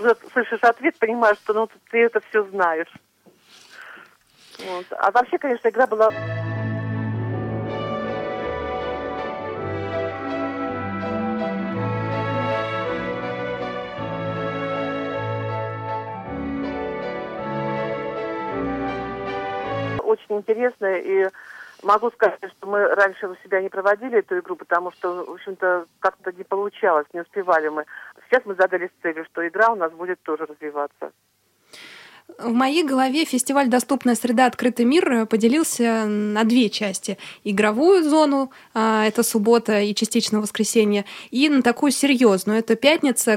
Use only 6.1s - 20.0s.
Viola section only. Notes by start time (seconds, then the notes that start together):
6.16 E3
6.54 A3
7.13 F#3
7.69 D5
8.07 B4
9.20 A4
9.56 G4
10.30 E4
12.12 C#5
12.86 B4
13.23 B4
13.61 D5
13.98 C#5
16.63 A4
17.02 B4
17.38 C#5
18.16 A4
18.53 G4
19.28 B4
19.64 C#5